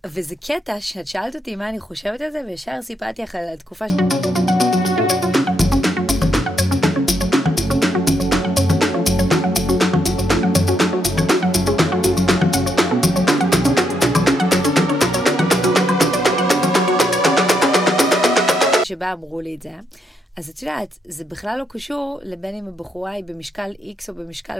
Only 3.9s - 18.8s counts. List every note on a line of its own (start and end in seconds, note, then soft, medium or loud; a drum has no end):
3.90 5.31 B2 medium
3.90 5.31 F#3 medium
3.90 5.31 C#4 medium
3.90 5.31 D4 medium
3.90 5.35 F#5 medium
3.90 7.06 B5 medium
3.90 5.35 D6 medium
3.98 4.05 F#3 medium
3.98 4.10 F#4 loud
4.10 4.17 C#4 medium
4.10 4.23 F4 medium
4.10 maracas medium
4.23 4.30 F#3 medium
4.23 4.29 D5 medium
4.23 maracas soft
4.35 4.42 F#3 medium
4.35 4.44 F4 medium
4.35 swell medium
4.35 maracas soft
4.48 4.55 F#3 medium
4.48 4.60 F#5 loud
4.48 maracas soft
4.60 4.67 B3 medium
4.60 4.66 F#4 medium
4.60 maracas medium
4.72 4.79 F#3 medium
4.72 4.81 F#4 medium
4.72 maracas soft
4.85 4.92 F#3 medium
4.85 4.97 F#4 medium
4.85 maracas soft
4.98 5.04 A3 medium
4.98 5.06 F4 loud
5.09 5.17 F#3 medium
5.09 5.15 C#5 medium
5.09 maracas medium
5.22 5.29 F#3 medium
5.22 5.34 F4 medium
5.22 maracas soft
5.34 13.24 F#3 medium
5.34 13.24 A3 medium
5.34 5.41 C#4 loud
5.34 18.84 C#4 medium
5.34 5.44 F#4 medium
5.34 14.66 A4 medium
5.34 snare soft
5.34 riser medium
5.34 maracas soft
5.47 5.54 F#3 medium
5.47 5.59 F#5 loud
5.58 5.78 F#1 medium
5.58 5.66 F#3 medium
5.58 5.68 F4 medium
5.58 13.28 C#5 medium
5.58 closed hi-hat loud
5.58 low conga medium
5.58 maracas medium
5.72 5.81 C#4 loud
5.72 5.79 C#4 medium
5.72 maracas medium
5.84 5.91 F#3 medium
5.84 snare soft
5.84 maracas soft
5.94 6.03 F#3 medium
5.94 6.08 F#4 loud
5.94 14.02 A5 medium
6.09 6.18 F#1 medium
6.09 6.16 C#4 medium
6.09 6.21 F4 medium
6.09 closed hi-hat loud
6.09 maracas medium
6.22 6.40 F#1 loud
6.22 6.28 F#3 medium
6.22 6.27 C#5 medium
6.22 10.79 F#5 medium
6.22 low conga medium
6.22 maracas soft
6.34 6.41 B3 medium
6.34 6.43 F4 medium
6.34 snare soft
6.34 maracas soft
6.46 6.53 F#3 medium
6.46 6.58 F#5 loud
6.58 6.77 F#2 medium
6.58 6.65 F#3 medium
6.58 6.68 C#5 loud
6.58 closed hi-hat loud
6.58 maracas medium
6.71 6.80 C#4 loud
6.71 6.78 C#4 medium
6.71 maracas medium
6.83 6.90 F#3 medium
6.83 6.95 A4 loud
6.83 snare soft
6.83 low conga medium
6.83 maracas soft
6.96 7.03 C#4 medium
6.96 7.01 C#5 medium
7.08 7.27 F#1 medium
7.08 7.15 F#3 medium
7.08 7.20 F4 medium
7.08 closed hi-hat loud
7.08 maracas medium
7.21 7.27 F#3 medium
7.21 7.26 C#5 loud
7.21 maracas medium
7.33 7.40 C#4 medium
7.33 7.42 F#4 medium
7.33 snare soft
7.33 maracas soft
7.46 7.52 F#3 medium
7.46 7.57 F#5 medium
7.46 low conga medium
7.57 7.76 F#1 loud
7.57 7.65 F#3 medium
7.57 7.67 F4 medium
7.57 closed hi-hat loud
7.57 maracas medium
7.70 7.79 C#4 loud
7.70 7.77 C#4 medium
7.70 maracas soft
7.82 7.89 F#3 medium
7.82 snare medium
7.82 maracas soft
7.95 8.02 F#3 medium
7.95 8.07 F#4 loud
8.07 8.17 F#1 medium
8.07 8.14 C#4 medium
8.07 8.19 F4 medium
8.07 closed hi-hat loud
8.07 low conga medium
8.07 maracas medium
8.20 8.38 F#1 loud
8.20 8.26 F#3 medium
8.20 8.25 C#5 medium
8.20 maracas medium
8.32 8.39 F#3 medium
8.32 8.41 F4 medium
8.32 snare medium
8.32 maracas soft
8.45 8.51 F#3 medium
8.45 8.56 F#5 loud
8.57 8.75 F#2 medium
8.57 8.64 C#4 medium
8.57 8.66 C#5 loud
8.57 closed hi-hat loud
8.57 maracas medium
8.69 8.76 F#3 medium
8.69 8.78 C#4 loud
8.69 low conga medium
8.69 maracas medium
8.81 8.88 F#3 medium
8.81 8.94 A4 medium
8.81 snare medium
8.81 maracas soft
8.94 9.01 F4 medium
8.94 9.00 C#5 medium
9.06 9.25 F#1 medium
9.06 9.13 F#3 medium
9.06 9.19 F4 medium
9.06 closed hi-hat loud
9.06 maracas loud
9.19 9.26 F#3 medium
9.19 9.24 C#5 loud
9.19 maracas medium
9.31 9.38 F#4 loud
9.31 9.40 F#4 medium
9.31 snare medium
9.31 low conga medium
9.31 maracas soft
9.44 9.51 F#3 medium
9.44 9.55 F#5 loud
9.56 9.74 F#1 loud
9.56 9.63 F#3 medium
9.56 9.65 F4 medium
9.56 closed hi-hat loud
9.56 maracas loud
9.69 9.77 C#4 loud
9.69 9.75 F#4 medium
9.69 maracas medium
9.81 9.88 F#3 medium
9.81 snare medium
9.81 maracas soft
9.93 10.00 F#3 medium
9.93 10.05 F#4 loud
9.93 low conga medium
10.06 10.15 F#1 medium
10.06 10.18 F4 medium
10.06 10.13 F#4 medium
10.06 closed hi-hat loud
10.06 maracas medium
10.18 10.36 F#1 loud
10.18 10.25 F#3 medium
10.18 10.23 C#5 medium
10.18 maracas soft
10.30 10.37 F4 medium
10.30 10.39 F4 medium
10.30 snare medium
10.30 maracas soft
10.43 10.50 F#3 medium
10.43 10.55 F#5 loud
10.55 10.74 F#2 medium
10.55 10.62 F#3 medium
10.55 10.64 C#5 loud
10.55 closed hi-hat loud
10.55 low conga medium
10.55 maracas medium
10.64 10.77 C#4 loud
10.64 10.74 F#4 medium
10.64 13.28 F5 medium
10.64 maracas medium
10.80 10.87 F#3 medium
10.80 10.92 A4 loud
10.80 snare medium
10.80 maracas soft
10.93 10.99 F#4 medium
10.93 10.98 C#5 medium
11.05 11.23 F#1 medium
11.05 11.12 F#3 medium
11.05 11.17 F4 medium
11.05 closed hi-hat loud
11.05 maracas loud
11.17 11.24 F#3 medium
11.17 11.23 C#5 loud
11.17 low conga medium
11.17 maracas medium
11.29 11.36 F#4 medium
11.29 11.39 F#4 medium
11.29 snare medium
11.29 maracas soft
11.42 11.49 F#3 medium
11.42 11.54 F#5 loud
11.54 11.73 F#1 loud
11.54 11.61 F#3 medium
11.54 11.64 F4 medium
11.54 closed hi-hat loud
11.54 maracas medium
11.66 11.76 C#4 loud
11.66 11.74 G#4 medium
11.66 maracas medium
11.79 11.86 F#3 medium
11.79 snare medium
11.79 low conga medium
11.79 maracas soft
11.92 11.98 F#3 medium
11.92 12.03 F#4 loud
12.04 12.13 F#1 medium
12.04 12.16 F4 medium
12.04 12.11 F#4 medium
12.04 closed hi-hat loud
12.04 maracas medium
12.17 12.35 F#1 loud
12.17 12.23 F#3 medium
12.17 12.22 C#5 medium
12.17 maracas medium
12.29 12.36 F#3 medium
12.29 12.38 F4 medium
12.29 snare medium
12.29 maracas soft
12.41 12.48 F#3 medium
12.41 12.52 F#5 loud
12.41 low conga medium
12.53 12.72 F#1 medium
12.53 12.60 C#4 medium
12.53 12.66 F#5 loud
12.53 closed hi-hat loud
12.53 maracas medium
12.66 12.73 F#3 medium
12.66 12.78 C#5 medium
12.66 maracas medium
12.78 12.85 F#3 medium
12.78 12.87 A5 medium
12.78 snare medium
12.78 maracas soft
12.91 12.98 B3 medium
12.91 13.03 A4 medium
13.03 13.22 F#1 medium
13.03 13.10 F#3 medium
13.03 13.15 F#4 medium
13.03 closed hi-hat loud
13.03 low conga medium
13.03 maracas loud
13.16 13.22 F#3 medium
13.16 13.21 C#5 medium
13.16 maracas soft
13.28 18.84 D3 medium
13.28 18.84 B3 medium
13.28 13.35 D4 medium
13.28 13.37 F#4 medium
13.28 18.84 D6 medium
13.28 snare medium
13.28 closed hi-hat soft
13.28 low woodblock medium
13.28 maracas soft
13.41 13.47 F#3 medium
13.41 13.52 F#5 loud
13.41 closed hi-hat soft
13.52 13.71 B1 loud
13.52 13.60 F#3 medium
13.52 13.62 F4 medium
13.52 snare medium
13.52 closed hi-hat loud
13.52 low conga medium
13.52 maracas medium
13.59 18.84 F#5 medium
13.65 13.74 C#4 loud
13.65 13.72 D4 medium
13.65 closed hi-hat medium
13.65 maracas medium
13.77 13.84 F#3 medium
13.77 13.90 F#4 loud
13.77 snare medium
13.77 closed hi-hat medium
13.77 maracas soft
13.90 13.97 F#3 medium
13.90 closed hi-hat soft
14.01 14.12 B1 medium
14.01 14.09 D4 medium
14.01 14.14 F4 medium
14.01 snare medium
14.01 closed hi-hat loud
14.01 maracas medium
14.15 14.33 B1 loud
14.15 14.22 F#3 medium
14.15 14.20 D5 medium
14.15 closed hi-hat medium
14.15 low conga medium
14.15 low woodblock medium
14.15 maracas soft
14.23 14.34 C#4 medium
14.23 14.36 F4 medium
14.23 18.84 B5 medium
14.23 snare medium
14.23 closed hi-hat medium
14.23 maracas soft
14.40 14.46 F#3 medium
14.40 14.51 F#5 loud
14.40 closed hi-hat soft
14.52 14.70 F#1 medium
14.52 14.59 F#3 medium
14.52 14.61 C#5 loud
14.52 snare medium
14.52 closed hi-hat loud
14.52 maracas medium
14.65 14.73 C#4 loud
14.65 14.71 D4 medium
14.65 closed hi-hat medium
14.65 maracas medium
14.76 14.84 F#3 medium
14.76 14.89 A4 loud
14.76 snare medium
14.76 closed hi-hat medium
14.76 low conga medium
14.76 maracas soft
14.89 14.96 D4 medium
14.89 14.95 C#5 medium
14.89 closed hi-hat soft
15.01 15.20 B1 medium
15.01 15.08 F#3 medium
15.01 15.14 F4 medium
15.01 snare medium
15.01 closed hi-hat loud
15.01 low woodblock medium
15.01 maracas medium
15.14 15.21 F#3 medium
15.14 15.19 C#5 loud
15.14 closed hi-hat medium
15.14 maracas soft
15.26 15.33 D4 medium
15.26 15.35 F#4 medium
15.26 snare medium
15.26 closed hi-hat medium
15.26 maracas soft
15.39 15.46 F#3 medium
15.39 15.50 F#5 loud
15.39 closed hi-hat soft
15.39 low conga medium
15.51 15.70 B1 loud
15.51 15.58 F#3 medium
15.51 15.60 F4 medium
15.51 snare medium
15.51 closed hi-hat loud
15.51 maracas medium
15.64 15.72 C#4 loud
15.64 15.70 F#4 medium
15.64 closed hi-hat medium
15.64 maracas soft
15.76 15.83 F#3 medium
15.76 15.88 F#4 loud
15.76 snare medium
15.76 closed hi-hat medium
15.76 maracas soft
15.89 15.95 F#3 medium
15.89 closed hi-hat soft
15.89 low woodblock medium
16.01 16.10 B1 medium
16.01 16.07 D4 medium
16.01 16.13 F4 medium
16.01 snare medium
16.01 closed hi-hat loud
16.01 low conga medium
16.01 maracas medium
16.13 16.32 B1 loud
16.13 16.20 F#3 medium
16.13 16.19 D5 medium
16.13 closed hi-hat medium
16.13 maracas soft
16.25 16.32 F#3 medium
16.25 16.35 F4 medium
16.25 snare medium
16.25 closed hi-hat medium
16.25 maracas soft
16.38 16.45 F#3 medium
16.38 16.50 F#5 loud
16.38 closed hi-hat soft
16.50 16.69 F#1 medium
16.50 16.57 D4 medium
16.50 16.59 C#5 loud
16.50 snare medium
16.50 closed hi-hat loud
16.50 maracas medium
16.63 16.70 F#3 medium
16.63 16.72 C#4 loud
16.63 closed hi-hat medium
16.63 low conga medium
16.63 maracas medium
16.75 16.82 F#3 medium
16.75 16.87 A4 loud
16.75 snare medium
16.75 closed hi-hat medium
16.75 low woodblock medium
16.75 maracas soft
16.88 16.94 F#4 medium
16.88 16.93 C#5 medium
16.88 closed hi-hat soft
17.00 17.18 B1 medium
17.00 17.07 F#3 medium
17.00 17.12 F4 medium
17.00 snare medium
17.00 closed hi-hat loud
17.00 maracas medium
17.12 17.19 F#3 medium
17.12 17.18 C#5 loud
17.12 closed hi-hat medium
17.12 maracas soft
17.24 17.31 C#4 loud
17.24 17.34 F#4 medium
17.24 snare medium
17.24 closed hi-hat medium
17.24 low conga loud
17.24 maracas soft
17.37 17.44 F#3 medium
17.37 17.49 F#5 loud
17.37 snare medium
17.37 closed hi-hat soft
17.49 17.68 B1 loud
17.49 17.56 F#3 medium
17.49 17.58 F4 medium
17.49 snare medium
17.49 closed hi-hat loud
17.49 maracas medium
17.62 17.71 C#4 loud
17.62 17.69 C#4 medium
17.62 snare medium
17.62 closed hi-hat medium
17.62 low woodblock medium
17.62 maracas soft
17.74 17.81 F#3 medium
17.74 17.86 F#4 loud
17.74 snare medium
17.74 closed hi-hat medium
17.74 maracas soft
17.87 17.93 F#3 medium
17.87 snare medium
17.87 closed hi-hat soft
17.87 low conga loud
17.99 18.08 B1 medium
17.99 18.06 C#4 medium
17.99 18.11 F4 medium
17.99 snare medium
17.99 closed hi-hat loud
17.99 maracas loud
18.11 18.30 B1 loud
18.11 18.18 F#3 medium
18.11 18.17 D5 medium
18.11 snare medium
18.11 closed hi-hat medium
18.11 maracas soft
18.24 18.31 B3 medium
18.24 18.33 F4 medium
18.24 snare loud
18.24 closed hi-hat medium
18.24 maracas soft
18.36 18.43 F#3 medium
18.36 18.48 F#5 loud
18.36 snare medium
18.36 closed hi-hat soft
18.48 18.67 F#1 medium
18.48 18.55 F#3 medium
18.48 18.58 C#5 loud
18.48 snare loud
18.48 closed hi-hat loud
18.48 low conga loud
18.48 low woodblock medium
18.48 maracas medium
18.61 18.70 C#4 loud
18.61 18.68 C#4 medium
18.61 snare medium
18.61 closed hi-hat medium
18.61 maracas soft
18.73 18.80 F#3 medium
18.73 18.84 A4 loud
18.73 snare loud
18.73 closed hi-hat medium
18.73 maracas soft